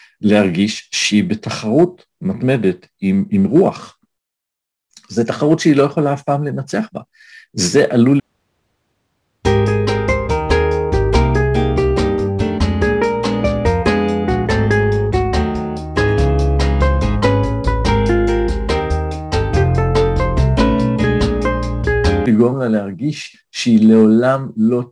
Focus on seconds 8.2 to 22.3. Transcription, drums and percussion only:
9.45 kick, closed hi-hat
9.66 closed hi-hat
9.87 cross-stick, closed hi-hat
10.08 kick, closed hi-hat
10.29 kick, closed hi-hat
10.50 cross-stick, closed hi-hat
10.71 closed hi-hat
10.92 kick, closed hi-hat
11.13 kick, cross-stick, closed hi-hat
11.34 closed hi-hat
11.56 closed hi-hat
11.76 kick, closed hi-hat
11.97 kick, cross-stick, closed hi-hat
12.19 closed hi-hat
12.40 closed hi-hat
12.60 kick, cross-stick, closed hi-hat
12.81 kick, closed hi-hat
13.03 closed hi-hat
13.24 cross-stick, closed hi-hat
13.44 kick, closed hi-hat
13.65 kick, closed hi-hat
13.87 cross-stick, closed hi-hat
14.08 closed hi-hat
14.28 kick, closed hi-hat
14.49 kick, cross-stick, closed hi-hat
14.70 closed hi-hat
14.91 closed hi-hat
15.12 kick, closed hi-hat
15.33 kick, cross-stick, closed hi-hat
15.55 closed hi-hat
15.76 closed hi-hat
15.97 kick, cross-stick, closed hi-hat
16.18 kick, closed hi-hat
16.39 closed hi-hat
16.59 cross-stick, closed hi-hat
16.80 kick, closed hi-hat
17.01 kick, closed hi-hat
17.22 cross-stick, closed hi-hat
17.43 closed hi-hat
17.64 kick, closed hi-hat
17.85 kick, cross-stick, closed hi-hat
18.06 closed hi-hat
18.27 closed hi-hat
18.48 kick, closed hi-hat
18.69 kick, cross-stick, closed hi-hat
18.90 closed hi-hat
19.11 closed hi-hat
19.32 kick, cross-stick, closed hi-hat
19.53 kick, closed hi-hat
19.74 closed hi-hat
19.95 cross-stick, closed hi-hat
20.16 kick, closed hi-hat
20.37 kick, closed hi-hat
20.58 cross-stick, closed hi-hat
20.79 closed hi-hat
21.00 kick, closed hi-hat
21.21 kick, cross-stick, closed hi-hat
21.41 closed hi-hat
21.62 closed hi-hat
21.84 kick, closed hi-hat
22.04 kick, cross-stick, closed hi-hat

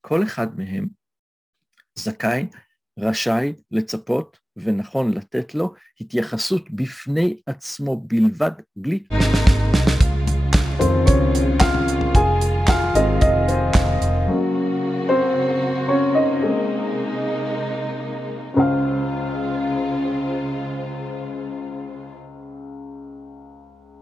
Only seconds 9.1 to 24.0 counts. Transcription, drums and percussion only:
9.20 snare
9.34 snare
9.47 kick, snare
9.74 snare
9.87 snare
10.01 kick, closed hi-hat
10.27 closed hi-hat, floor tom
10.53 kick, snare, clap, closed hi-hat
10.81 closed hi-hat, floor tom
11.07 kick, closed hi-hat
11.35 closed hi-hat
11.60 kick, snare, clap, closed hi-hat
11.75 floor tom
11.88 closed hi-hat
12.01 floor tom
12.15 kick, closed hi-hat
12.41 closed hi-hat
12.67 kick, snare, clap, closed hi-hat
12.95 closed hi-hat
13.21 kick, closed hi-hat
13.48 closed hi-hat
13.74 kick, snare, clap, closed hi-hat
14.02 closed hi-hat

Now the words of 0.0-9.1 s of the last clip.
כל אחד מהם זכאי, רשאי לצפות ונכון לתת לו התייחסות בפני עצמו בלבד, בלי